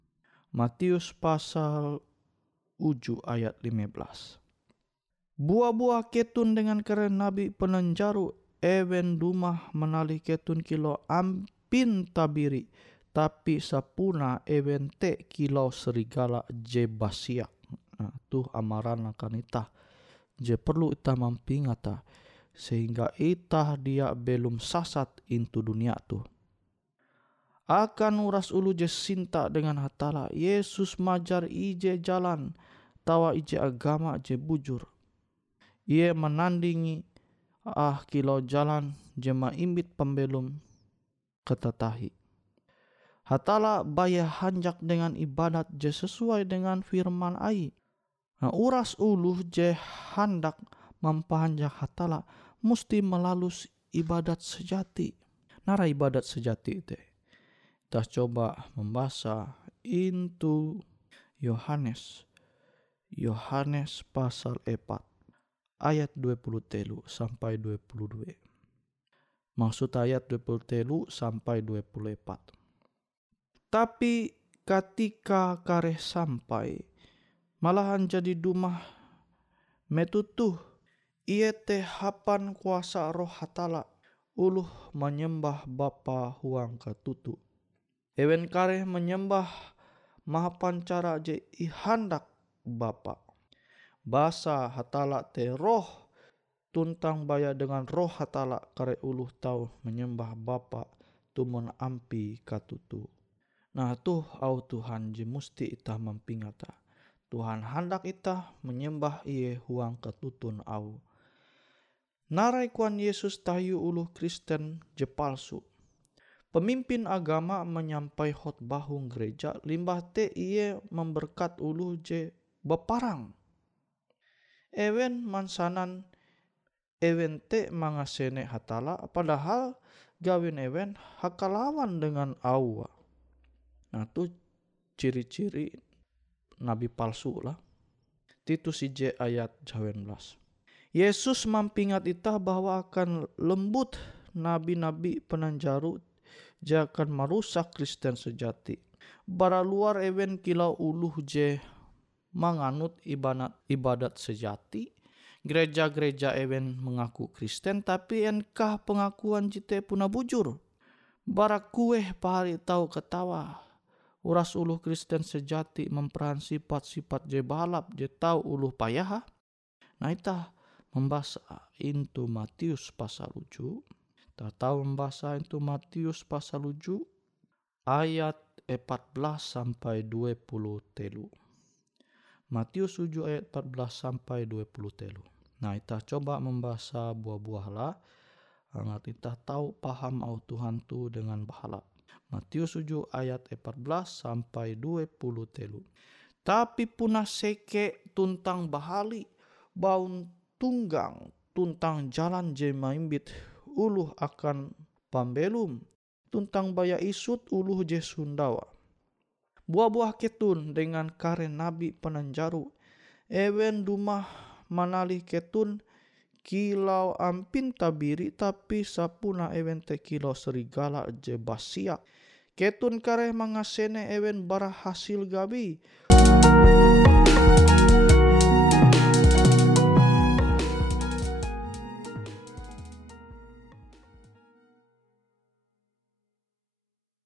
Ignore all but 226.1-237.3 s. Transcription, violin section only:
Already playing: F#5
226.64 A#5
227.26 F#5
227.68 G#5
227.88 F#5
228.30 A#5
228.93 G#5
229.13 F#5
229.97 G#5
230.59 F#5
231.01 G#5
231.22 F#5
231.63 A#5
232.26 G#5
232.47 F#5
233.30 A#5
233.93 F#5
234.34 G#5
234.55 F#5

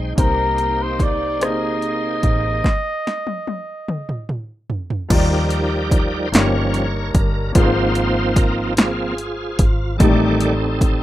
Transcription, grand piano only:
Already playing: G#3 D#4 G#4 C5 D#5 G5
0.15 C3 A#3 D#4 G4 C5
1.39 C3 A#3 D4 G#4 C5
1.46 D#4
5.08 D#3 G3 D#4 F4 D5
6.32 G2 A#3 D#4 G4 C#5
7.52 G#2 A#3 F4 G#4
7.58 B4
7.64 C5
9.97 A2 G3 D#4 G4
10.03 A3 D5

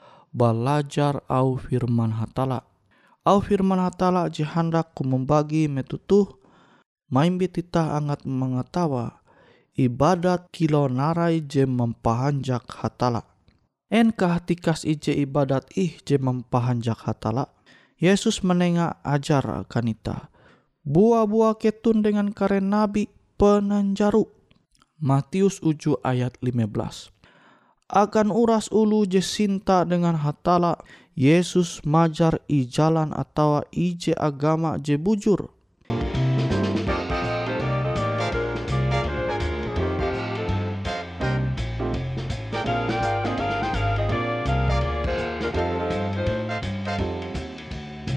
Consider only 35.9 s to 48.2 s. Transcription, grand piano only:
36.49 G3 C4 D4 E4 C5
36.86 G3 C4 D#4 F4 A4
37.46 G3 C4 D#4 F4 A4
39.76 A3 C4 D#4 F4 G4
41.20 A#3 C4 D4 D#4 G4
41.79 A3 C4 D#4 F4 G4
42.64 A#3 C4 D4 F4 G#4
43.24 A#3 C4 D4 F4 G#4
44.08 A#3 C4 D4 F4 G#4
45.53 G3 C4 D#4 F4 A4
46.99 G3 C4 D#4 F4 A4

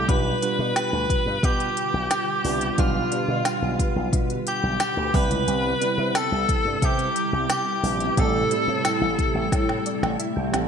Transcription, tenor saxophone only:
Already playing: G4
0.09 B4
0.77 B4
1.44 G4
2.80 F4
4.48 G4
5.15 B4
6.17 A4
6.84 G4
7.52 G4
8.19 A4

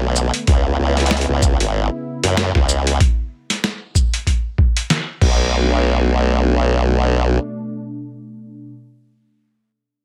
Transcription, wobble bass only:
Already playing: B1
0.48 C#2
0.79 C#2
1.29 C#2
1.61 G#1
2.24 F#2
2.55 C#2
5.22 B1

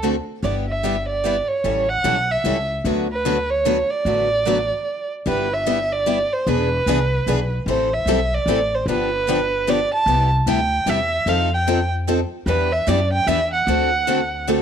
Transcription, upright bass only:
Already playing: D2
0.43 G1
1.64 A1
2.04 B1
2.44 C#2
2.84 D2
4.05 A1
5.26 G1
6.47 E1
6.86 C2
7.26 B1
7.66 A1
8.06 B1
8.46 A1
8.86 G1
10.06 C2
10.46 D2
10.86 E2
11.26 F2
12.46 E2
12.87 F#2
13.27 E2
13.67 D2

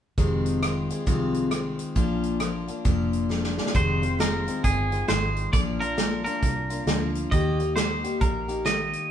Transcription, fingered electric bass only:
0.18 F1
1.07 C2
1.96 A#1
2.85 F1
3.75 F1
4.64 G1
5.09 G#1
5.53 A#1
6.43 C2
6.87 D2
7.32 D#2
8.21 A#1

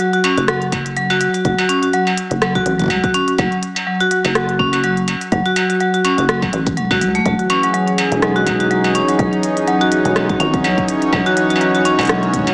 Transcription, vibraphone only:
0.00 F#3
0.13 F#4
0.24 C#4
0.38 F#4
0.48 F#3
0.97 F#3
1.10 F#4
1.21 F#3
1.34 F#4
1.45 F#3
1.58 F#4
1.69 C#4
1.83 F#4
1.93 F#3
2.42 F#3
2.55 F#4
2.66 F#3
2.79 F#4
2.90 F#3
3.04 F#4
3.14 C#4
3.28 F#4
3.39 F#3
3.87 F#3
4.00 F#4
4.11 F#3
4.25 F#4
4.35 F#3
4.49 F#4
4.59 C#4
4.73 F#4
4.84 F#3
5.32 F#3
5.46 F#4
5.56 F#3
5.70 F#4
5.80 F#3
5.94 F#4
6.05 C#4
6.18 F#4
6.29 F#3
6.77 F#3
6.91 F#4
7.01 F#3
7.15 A3
7.26 F#3
7.39 F#4
7.50 C#4
7.63 F#3
7.74 F#3
8.22 F#3
8.36 F#4
8.47 F#3
8.60 F#4
8.71 F#3
8.84 F#4
8.95 C#4
9.08 F#3
9.19 F#3
9.67 F#3
9.81 F#4
9.92 F#3
10.05 F#4
10.16 F#3
10.29 F#4
10.40 C#4
10.54 F#3
10.64 F#3
11.13 F#3
11.26 F#4
11.37 F#3
11.50 F#4
11.61 F#3
11.75 F#4
11.85 C#4
11.99 F#3
12.09 F#3

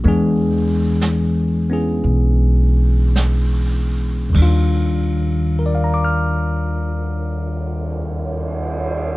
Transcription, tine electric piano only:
0.04 E3 G#3 B3 D4
0.08 G#4
1.70 B3 C#4 E4 G#4
4.30 D#2 D#3
4.35 G3 D4
4.42 F4
5.59 A#4
5.66 D5
5.75 F5
5.84 A#5
5.94 D6
6.05 F6

